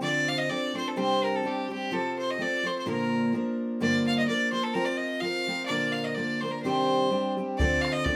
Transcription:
0.00 steel-string acoustic guitar D3 F3 C4 D4 A4, fiddle D5
0.28 fiddle F5
0.38 fiddle D#5
0.49 steel-string acoustic guitar F3 C4 D4 A4, fiddle D5
0.74 steel-string acoustic guitar F3 C4 D4 A4, fiddle C5
0.88 fiddle A4
0.96 steel-string acoustic guitar C3 G3 C4 D4 G4, fiddle C5
1.24 fiddle A#4
1.36 fiddle A4
1.43 steel-string acoustic guitar G3 C4 D4 G4
1.47 fiddle G4
1.69 steel-string acoustic guitar G3 C4 D4 G4, fiddle G4
1.91 steel-string acoustic guitar C3 F3 C4 F4 A4, fiddle A4
2.18 fiddle C5
2.30 fiddle D#5
2.38 steel-string acoustic guitar F3 C4 F4 A4, fiddle D5
2.63 steel-string acoustic guitar F3 C4 F4 A4, fiddle C5
2.78 fiddle C5
2.86 steel-string acoustic guitar A#2 D3 F3 A#3 D4 A#4, fiddle A#4
3.33 steel-string acoustic guitar F3 A#3 D4 A#4
3.80 steel-string acoustic guitar G2 D3 F3 A#3 D4 A#4, fiddle D5
4.07 fiddle F5
4.18 fiddle D#5
4.27 steel-string acoustic guitar F3 A#3 D4 A#4, fiddle D5
4.52 steel-string acoustic guitar F3 A#3 D4 A#4, fiddle C5
4.63 fiddle A4
4.74 steel-string acoustic guitar F3 C4 F4 A#4, fiddle A#4
4.85 fiddle D5
4.97 fiddle D#5
5.21 steel-string acoustic guitar F3 C4 F4 A#4, fiddle F5
5.47 steel-string acoustic guitar F3 C4 F4 A#4
5.66 steel-string acoustic guitar A#2 D3, fiddle D5
5.70 steel-string acoustic guitar F3 A#3 D4 A#4
5.92 fiddle F5
6.04 fiddle D#5
6.15 steel-string acoustic guitar F3 A#3 D4, fiddle D5
6.19 steel-string acoustic guitar A#4
6.41 steel-string acoustic guitar F3 A#3 D4 A#4, fiddle C5
6.51 fiddle A#4
6.62 steel-string acoustic guitar C3 D#3 G3 C4 D4 G4, fiddle C5
7.10 steel-string acoustic guitar G3 C4 D4 G4
7.37 steel-string acoustic guitar G3 C4 D4 G4
7.58 steel-string acoustic guitar D3 F3 C4 D4 A4, fiddle D5, bodhran
7.81 fiddle F5, bodhran
7.92 fiddle D#5
8.04 steel-string acoustic guitar F3 C4 D4 A4, fiddle D5, bodhran

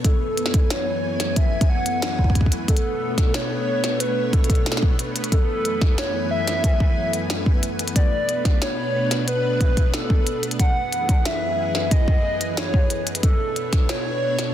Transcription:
Already playing: synth texture B3 B4
0.05 string machine F#2 E3 A3 G#5, soft synth lead A4, kick, closed hi-hat
0.37 closed hi-hat
0.46 snare
0.54 kick, closed hi-hat
0.70 soft synth lead C#5, snare, closed hi-hat
1.20 snare, closed hi-hat
1.36 soft synth lead E5, kick, closed hi-hat
1.61 kick, closed hi-hat
1.69 soft synth lead F#5
1.86 closed hi-hat
2.02 snare, closed hi-hat
2.19 kick
2.24 kick
2.30 kick
2.35 kick, closed hi-hat
2.41 kick
2.46 kick
2.52 closed hi-hat
2.68 string machine B2 D4 C#5, soft synth lead A4, kick, closed hi-hat
2.77 closed hi-hat
3.18 kick, snare, closed hi-hat
3.34 soft synth lead C#5, snare, closed hi-hat
3.84 snare, closed hi-hat
4.00 soft synth lead B4, closed hi-hat
4.33 soft synth lead A4, kick, closed hi-hat
4.44 closed hi-hat
4.50 kick, closed hi-hat
4.55 closed hi-hat
4.66 snare, closed hi-hat
4.72 snare
4.77 snare
4.83 kick
4.99 closed hi-hat
5.16 closed hi-hat
5.24 closed hi-hat
5.32 string machine F#2 E3 G#5, soft synth lead A4, kick, closed hi-hat
5.65 closed hi-hat
5.81 kick, snare
5.98 soft synth lead C#5, snare, closed hi-hat
6.31 soft synth lead E5
6.47 snare, closed hi-hat
6.64 kick, closed hi-hat
6.80 kick
7.13 closed hi-hat
7.30 snare, closed hi-hat
7.46 kick
7.63 closed hi-hat
7.79 closed hi-hat
7.88 closed hi-hat
7.96 string machine B2 D4 B4, soft synth lead D5, kick, closed hi-hat
8.29 closed hi-hat
8.45 kick, snare, closed hi-hat
8.62 soft synth lead C#5, snare, closed hi-hat
9.11 snare, closed hi-hat
9.28 soft synth lead B4, closed hi-hat
9.61 kick, closed hi-hat
9.77 kick, closed hi-hat
9.94 soft synth lead A4, snare, closed hi-hat
10.10 kick
10.27 closed hi-hat
10.43 closed hi-hat
10.51 closed hi-hat
10.59 string machine F#2 E3 G#4, soft synth lead F#5, kick, closed hi-hat
10.93 closed hi-hat
11.09 kick, closed hi-hat
11.25 soft synth lead E5, snare, closed hi-hat
11.75 snare
11.91 soft synth lead D#5, kick, closed hi-hat
12.08 kick
12.41 closed hi-hat
12.57 soft synth lead C#5, snare, closed hi-hat
12.74 kick
12.90 closed hi-hat
13.07 closed hi-hat
13.15 closed hi-hat
13.23 string machine B2 D4 C#5, soft synth lead A4, kick, closed hi-hat
13.56 closed hi-hat
13.73 kick, snare, closed hi-hat
13.89 soft synth lead C#5, snare, closed hi-hat
14.39 snare, closed hi-hat

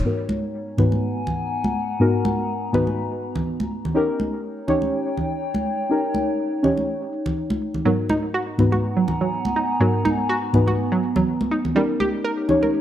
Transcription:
Already playing: ambient pad D#4 C#5
0.04 synth stab G#2 B3 D#4 F#4 A#4, ambient pad B3
0.18 ambient pad A#5
0.29 high conga, cabasa
0.43 cabasa
0.49 ambient pad F#5
0.54 cabasa
0.68 ambient pad G#5, cabasa
0.77 synth stab G#2 B3 D#4 F#4 B4, low conga
0.92 high conga
1.03 cabasa
1.17 cabasa
1.27 low conga, cabasa
1.52 cabasa
1.64 high conga
1.76 cabasa
1.90 cabasa
1.99 synth stab G#2 B3 D#4 F#4 A#4
2.25 high conga
2.49 cabasa
2.63 cabasa
2.72 synth stab G#2 B3 D#4 F#4 B4, low conga
2.87 high conga
2.98 cabasa
3.12 cabasa
3.22 cabasa
3.35 low conga
3.47 cabasa
3.60 high conga
3.71 cabasa
3.85 low conga, cabasa
3.94 synth stab C#4 D#4 G4 A#4, ambient pad D#4
4.09 ambient pad C#5
4.20 high conga, cabasa
4.34 cabasa
4.43 ambient pad G5, cabasa
4.58 cabasa
4.67 synth stab C#4 D#4 G4 C#5, low conga
4.82 high conga
4.93 cabasa
5.07 cabasa
5.17 low conga, cabasa
5.31 cabasa
5.42 cabasa
5.54 high conga
5.66 cabasa
5.80 cabasa
5.89 synth stab C#4 D#4 G4 A#4, cabasa
6.04 cabasa
6.14 high conga, cabasa
6.29 cabasa
6.40 cabasa
6.53 cabasa
6.63 synth stab C#4 D#4 G4 C#5, low conga, cabasa
6.77 high conga, cabasa
6.88 cabasa
7.02 cabasa
7.13 cabasa
7.26 low conga, cabasa
7.37 cabasa
7.50 high conga
7.62 cabasa
7.74 low conga, cabasa
7.85 synth stab G#2 B3 D#4 F#4 A#4, synth arpeggio sound F#3, ambient pad B3
8.02 ambient pad A#5
8.10 synth arpeggio sound D#4, high conga
8.24 cabasa
8.32 synth arpeggio sound F#4, ambient pad F#5
8.45 ambient pad G#5, cabasa
8.58 synth stab G#2 B3 D#4 F#4 B4, low conga, cabasa
8.72 synth arpeggio sound F#4, high conga
8.83 cabasa
8.97 synth arpeggio sound F#3, cabasa
9.08 low conga, cabasa
9.21 synth arpeggio sound F#3, cabasa
9.32 cabasa
9.45 high conga
9.56 synth arpeggio sound D#4, cabasa
9.70 cabasa
9.80 synth stab G#2 B3 D#4 F#4 A#4, synth arpeggio sound F#3
10.05 synth arpeggio sound D#4, high conga
10.19 cabasa
10.29 synth arpeggio sound F#4
10.53 synth stab G#2 B3 D#4 F#4 B4, low conga, cabasa
10.67 synth arpeggio sound F#4, high conga
10.79 cabasa
10.92 synth arpeggio sound F#3, cabasa
11.03 cabasa
11.16 synth arpeggio sound F#3, low conga
11.27 cabasa
11.41 high conga
11.51 synth arpeggio sound D#4, cabasa
11.65 low conga, cabasa
11.75 synth arpeggio sound G3, synth stab C#4 D#4 G4 A#4, ambient pad D#4
11.97 synth arpeggio sound G4, ambient pad C#5, high conga, cabasa
12.14 cabasa
12.24 synth arpeggio sound A#4
12.39 ambient pad G5, cabasa
12.48 synth stab C#4 D#4 G4 C#5, low conga, cabasa
12.63 synth arpeggio sound A#4, high conga, cabasa
12.74 cabasa

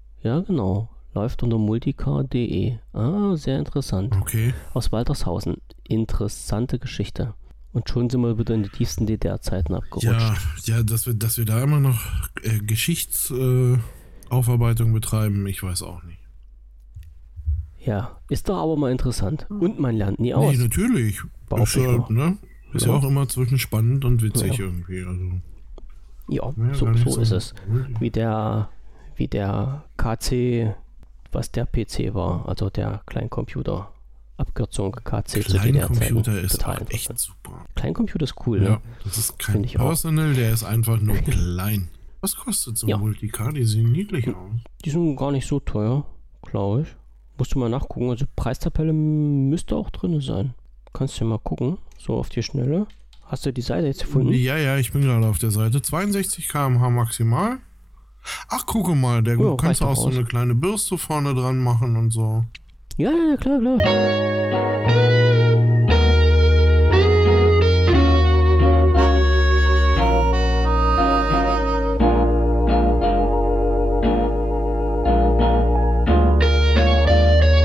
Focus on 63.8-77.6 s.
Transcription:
63.83 sub bass G#2, grand piano G#3 F#4 C#5, clean electric guitar G#3 B3 F#4 A#4, tonewheel organ D#4 F#4 G#4 A#5, electric slide guitar C#5
64.52 clean electric guitar G#3 B3 F#4 A#4
64.85 sub bass A#2, clean electric guitar B3 F#4 A#4
64.89 electric slide guitar B4
65.33 electric slide guitar A#4
65.88 sub bass D#2, clean electric guitar G#3 B3 F#4 A#4, electric slide guitar A#4
66.89 sub bass F2, clean electric guitar F#4 A#4, electric slide guitar G#4
66.93 clean electric guitar B3
67.25 clean electric guitar G#3 B3 F#4 A#4
67.62 electric slide guitar A#4
67.87 sub bass D#2, electric slide guitar F4
67.92 clean electric guitar D#3 F#3 C#4 F4, grand piano C#4 F#4 F5, tonewheel organ C#4 A#4, electric slide guitar F#4
68.60 clean electric guitar D#3 F#3 C#4 F4
68.94 sub bass C#2, clean electric guitar F#3 C#4 F4, harmonica F#4 A#4 C#5
69.95 sub bass A#1, clean electric guitar D#3 F#3 C#4 F4
70.01 harmonica A#4
70.33 harmonica F#4
70.66 harmonica D#4
70.97 sub bass G#1, clean electric guitar C#4 F4
71.01 clean electric guitar F#3
71.30 clean electric guitar D#3 F#3 C#4 F4
71.99 sub bass A#1, clean electric guitar A#2 G#3 D4 F4, tonewheel organ D4 F4 G#4 A#4, grand piano D4 F4 G#4
72.67 clean electric guitar A#2 G#3 D4 F4
73.02 sub bass F#1, clean electric guitar G#3 D4 F4
74.03 sub bass G#1, clean electric guitar A#2 G#3 D4 F4
75.05 sub bass A#1, clean electric guitar G#3 D4 F4
75.39 clean electric guitar A#2 G#3 D4 F4, grand piano A#5
75.75 grand piano G#5
76.07 sub bass D2, clean electric guitar A#2 G#3 D4 F4, tonewheel organ F#3 A3 D4 B4, grand piano D4 F4 G#4
76.42 tonewheel organ D4 F4 G#4 A#4, electric slide guitar A#4
76.76 clean electric guitar A#2 G#3 D4 F4, electric slide guitar C#5
77.07 sub bass D#2, clean electric guitar F4, electric slide guitar D5
77.12 clean electric guitar G#3 D4
77.42 electric slide guitar C#5

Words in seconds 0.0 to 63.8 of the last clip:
Ja, genau. Läuft unter multicar.de. Ah, sehr interessant. Okay. Aus Waltershausen. Interessante Geschichte. Und schon sind wir wieder in die tiefsten DDR-Zeiten abgerutscht. Ja, ja dass, wir, dass wir da immer noch äh, Geschichtsaufarbeitung äh, betreiben, ich weiß auch nicht. Ja, ist doch aber mal interessant. Und man lernt nie aus. Nee, natürlich. Ist, ja, ne? ist ja. ja. auch immer zwischen spannend und witzig ja. irgendwie. Also. Ja, so, so ist es. Wie der, wie der KC was der PC war, also der Kleincomputer. Abkürzung KC Kleincomputer ist total echt super. Kleincomputer ist cool, ja, ne? Das ist kein Personal, auch. der ist einfach nur klein. Was kostet so ein ja. Multicar? Die sehen niedlich aus. Die sind gar nicht so teuer, glaube ich. Musst du mal nachgucken. Also Preistabelle müsste auch drin sein. Kannst du mal gucken, so auf die Schnelle. Hast du die Seite jetzt gefunden? Ja, ja, ich bin gerade auf der Seite. 62 km/h maximal. Ach, gucke mal, der ja, kannst du auch so eine kleine Bürste vorne dran machen und so. Ja, ja, klar, klar.